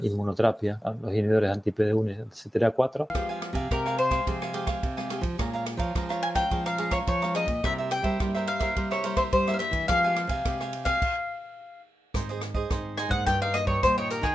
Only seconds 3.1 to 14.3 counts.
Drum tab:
CC |----------------|----------------|----------------|--------x-------|
RD |x-xxx-xxx-xxx-xx|x-xxx-xxx-xxx-xx|x-xxx-xxx-xxx-xx|x-xxx-xx--------|
HH |----------------|----------------|----------------|----------------|
SD |r-r-rr-r-r-r-rr-|r-r-rr-r-r-r-rr-|r-r-rr-r-r-r-rr-|r-r-rr-r--------|
BD |o--oo--oo--oo--o|o--oo--oo--oo--o|o--oo--oo--oo--o|o--oo--oo-------|

CC |----------------|
RD |----------------|
HH |xxx-x-x-x-x-x-x-|
SD |r-r-r-r-r-r-r--r|
BD |o--oo--oo--oo--o|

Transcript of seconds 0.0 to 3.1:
inmunoterapia, los inhibidores anti-PD1 y anti-CTLA4.